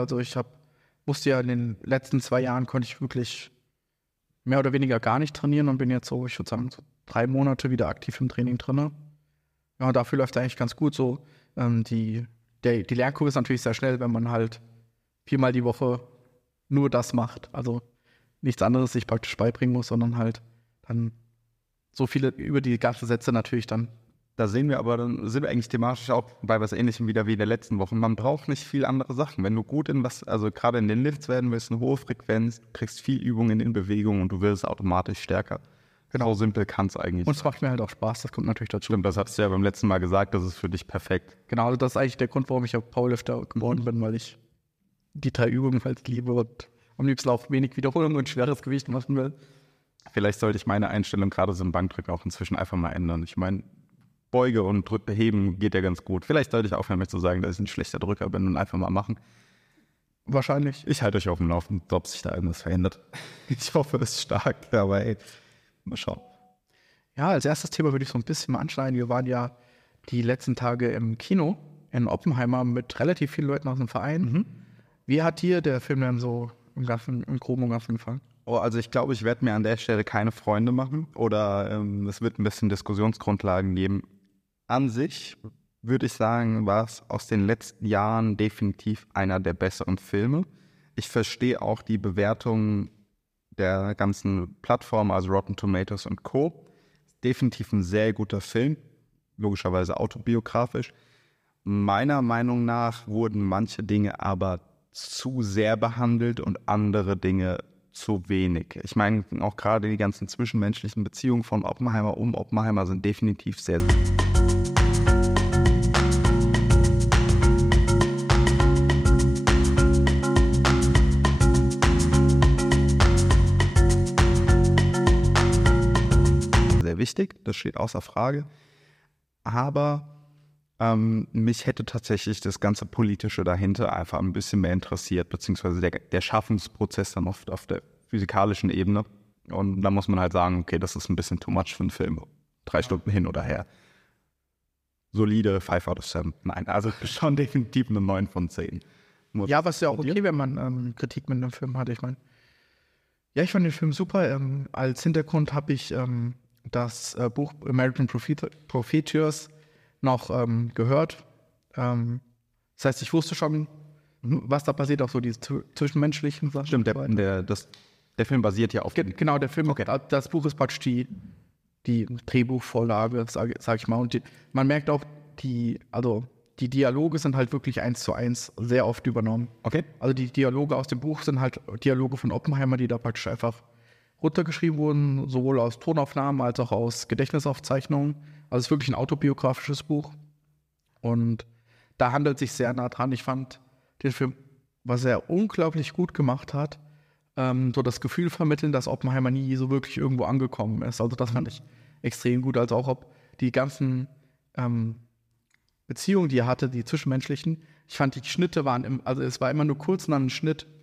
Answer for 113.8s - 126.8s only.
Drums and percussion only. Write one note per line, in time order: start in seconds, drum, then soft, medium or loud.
113.89 kick loud
113.89 cross-stick loud
113.89 shaker medium
114.05 shaker soft
114.19 cross-stick medium
114.19 shaker medium
114.35 kick medium
114.35 shaker medium
114.49 shaker medium
114.65 shaker medium
114.77 kick loud
114.77 cross-stick loud
114.77 clap loud
114.77 shaker medium
114.94 shaker medium
115.07 kick medium
115.07 shaker medium
115.23 shaker soft
115.37 cross-stick loud
115.37 shaker medium
115.53 shaker medium
115.66 kick loud
115.66 cross-stick medium
115.66 shaker medium
115.83 shaker soft
115.95 clap loud
115.95 shaker medium
116.12 shaker medium
116.25 kick loud
116.25 cross-stick loud
116.25 shaker medium
116.41 shaker soft
116.54 cross-stick medium
116.54 shaker medium
116.70 kick medium
116.70 mid tom medium
116.70 shaker medium
116.84 shaker medium
117.00 shaker medium
117.13 kick loud
117.13 cross-stick loud
117.13 clap loud
117.13 shaker medium
117.29 mid tom medium
117.29 shaker medium
117.43 kick medium
117.43 shaker medium
117.58 shaker soft
117.72 kick loud
117.72 cross-stick loud
117.72 shaker medium
117.88 shaker medium
118.01 cross-stick medium
118.01 shaker medium
118.18 shaker soft
118.30 kick loud
118.30 clap medium
118.30 shaker medium
118.47 cross-stick loud
118.47 shaker medium
118.60 kick loud
118.60 cross-stick loud
118.60 shaker medium
118.76 shaker soft
118.90 cross-stick medium
118.90 shaker medium
119.05 kick medium
119.05 shaker medium
119.19 shaker medium
119.36 shaker soft
119.48 kick medium
119.48 cross-stick loud
119.48 clap loud
119.48 shaker medium
119.64 shaker medium
119.78 kick medium
119.78 shaker medium
119.94 shaker soft
120.07 cross-stick loud
120.07 shaker medium
120.23 shaker medium
120.36 kick medium
120.36 cross-stick medium
120.36 shaker medium
120.53 shaker soft
120.66 clap loud
120.66 shaker medium
120.82 shaker medium
120.95 kick loud
120.95 cross-stick loud
120.95 shaker medium
121.11 shaker soft
121.25 cross-stick loud
121.25 shaker medium
121.41 kick medium
121.41 shaker medium
121.55 shaker medium
121.71 shaker soft
121.83 kick loud
121.83 cross-stick loud
121.83 clap loud
121.83 shaker medium
122.00 shaker medium
122.14 shaker medium
122.29 shaker soft
122.42 kick medium
122.42 cross-stick loud
122.42 shaker medium
122.59 shaker medium
122.71 cross-stick medium
122.71 shaker medium
122.89 shaker medium
123.01 kick loud
123.01 clap medium
123.01 shaker soft
123.17 shaker medium
123.31 kick loud
123.31 cross-stick loud
123.31 shaker medium
123.46 shaker soft
123.60 cross-stick medium
123.60 shaker medium
123.76 kick medium
123.76 shaker medium
123.90 shaker medium
124.06 shaker medium
124.19 kick loud
124.19 cross-stick loud
124.19 clap loud
124.19 shaker medium
124.35 shaker medium
124.49 kick medium
124.49 shaker medium
124.64 shaker soft
124.78 cross-stick loud
124.78 shaker medium
124.94 shaker medium
125.07 kick medium
125.07 cross-stick medium
125.07 shaker medium
125.24 shaker soft
125.37 clap loud
125.37 shaker medium
125.53 shaker medium
125.66 kick loud
125.66 cross-stick loud
125.66 shaker medium
125.82 shaker soft
125.95 cross-stick medium
125.95 shaker medium
126.11 kick medium
126.11 mid tom medium
126.11 shaker medium
126.25 shaker medium
126.41 shaker medium
126.54 kick medium
126.54 cross-stick medium
126.54 clap loud
126.54 shaker medium
126.70 mid tom loud
126.70 shaker medium